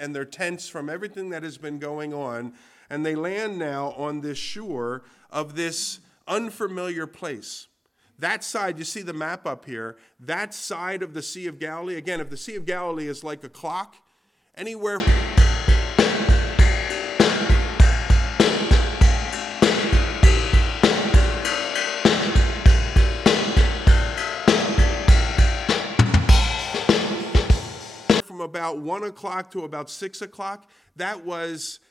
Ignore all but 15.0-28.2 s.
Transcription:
15.07 kick medium
15.07 ride medium
15.37 kick loud
15.37 ride medium
15.68 kick medium
15.68 ride medium
15.99 snare loud
15.99 ride loud
16.29 kick medium
16.29 ride medium
16.59 kick loud
16.59 ride medium
16.90 ride medium
17.20 snare loud
17.20 ride medium
17.50 kick medium
17.50 ride medium
17.79 kick loud
17.79 ride medium
18.10 kick medium
18.10 ride medium
18.40 snare loud
18.40 ride loud
18.71 kick medium
18.71 snare soft
18.71 ride medium
19.01 kick loud
19.01 ride medium
19.32 ride medium
19.62 snare loud
19.62 ride loud
19.78 snare soft
19.92 kick medium
19.92 ride medium
20.23 kick loud
20.23 ride loud
20.53 kick medium
20.53 ride medium
20.83 snare loud
20.83 ride loud
21.14 kick loud
21.14 ride medium
21.44 ride medium
21.75 ride medium
22.05 snare loud
22.05 ride medium
22.21 snare soft
22.35 kick medium
22.35 ride medium
22.66 kick loud
22.66 ride medium
22.96 kick medium
22.96 ride medium
23.26 snare loud
23.26 ride medium
23.57 kick medium
23.57 snare soft
23.57 ride medium
23.87 kick loud
23.87 ride medium
24.17 ride medium
24.48 snare loud
24.48 ride medium
24.78 kick medium
24.78 ride medium
25.08 kick loud
25.08 ride loud
25.38 kick medium
25.38 ride medium
25.69 snare medium
25.99 mid tom medium
26.14 floor tom medium
26.29 kick loud
26.29 crash loud
26.59 open hi-hat medium
26.74 snare soft
26.89 snare loud
26.89 open hi-hat medium
27.20 open hi-hat medium
27.34 kick medium
27.34 snare soft
27.50 kick loud
27.50 open hi-hat medium
27.80 open hi-hat medium
28.10 snare loud
28.10 open hi-hat loud

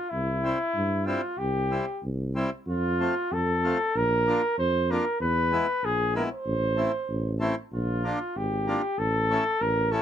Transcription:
0.00 0.11 F4 medium
0.10 0.53 C2 medium
0.10 1.07 E4 loud
0.43 0.58 G3 medium
0.43 0.58 C4 medium
0.43 0.58 E4 medium
0.75 1.17 G2 medium
1.05 1.21 G3 medium
1.05 1.21 C4 medium
1.05 1.21 E4 medium
1.05 1.39 F4 medium
1.38 1.81 C2 medium
1.38 2.03 G4 medium
1.70 1.85 G3 medium
1.70 1.85 C4 medium
1.70 1.86 E4 medium
2.03 2.45 C2 medium
2.35 2.50 G3 medium
2.35 2.50 C4 medium
2.35 2.50 E4 medium
2.67 3.09 F2 loud
2.67 3.34 F4 medium
3.00 3.14 A3 medium
3.00 3.14 C4 medium
3.00 3.15 F4 medium
3.31 3.73 F2 medium
3.31 3.98 A4 loud
3.63 3.77 A3 medium
3.63 3.78 C4 medium
3.63 3.78 F4 medium
3.95 4.36 A#1 loud
3.95 4.58 A#4 loud
4.27 4.41 A#3 medium
4.27 4.41 D4 medium
4.27 4.42 F4 medium
4.58 4.99 F2 loud
4.58 4.93 C5 loud
4.90 5.04 A#3 medium
4.90 5.05 D4 medium
4.90 5.05 F4 medium
4.90 5.20 A#4 medium
5.21 5.61 E2 loud
5.21 5.86 B4 loud
5.52 5.66 G#3 medium
5.52 5.66 B3 medium
5.52 5.67 E4 medium
5.83 6.24 A#1 medium
5.83 6.15 G#4 loud
6.14 6.28 G#3 medium
6.14 6.29 B3 medium
6.14 6.29 E4 medium
6.14 6.22 A#4 medium
6.31 7.37 C5 medium
6.46 6.87 A1 loud
6.76 6.91 A3 medium
6.76 6.92 C4 medium
6.76 6.92 E4 medium
7.09 7.50 A1 medium
7.40 7.54 A3 medium
7.40 7.55 C4 medium
7.40 7.55 E4 medium
7.73 8.14 A#1 loud
7.73 8.38 F4 medium
8.04 8.18 A#3 medium
8.04 8.19 D4 medium
8.04 8.19 F4 medium
8.36 8.76 G#1 medium
8.36 9.00 G4 medium
8.67 8.81 A#3 medium
8.67 8.82 D4 medium
8.67 8.82 F4 medium
8.98 9.38 A1 loud
8.98 9.63 A4 loud
9.30 9.44 A3 medium
9.30 9.44 C#4 medium
9.30 9.44 E4 medium
9.61 10.01 A1 loud
9.61 9.93 A#4 loud
9.91 10.02 A3 medium
9.91 10.02 C#4 medium
9.91 10.02 E4 medium
9.91 10.02 A4 medium

